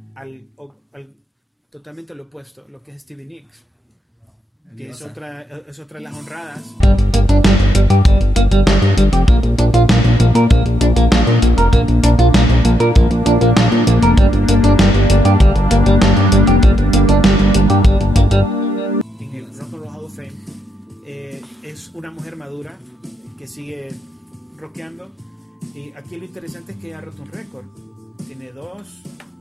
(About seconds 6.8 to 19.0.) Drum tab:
HH |xxxxxxxxxxxxxxxx|xxxxxxxxxxxxxxxx|xxxxxxxxxxxxxxxx|xxxxxxxxxxxxxxxx|
SD |----o-------o---|----o-------o---|----o-------o---|----o-------o---|
BD |o-------o-------|o-------o-------|o-------o-------|o-------o-------|

HH |xxxxxxxxxxxx----|
SD |----o-----------|
BD |o-------o-o-----|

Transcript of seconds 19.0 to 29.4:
en el Rock and Roll Hall of Fame. Eh, es una mujer madura que sigue rockeando y aquí lo interesante es que ha roto un récord. Tiene dos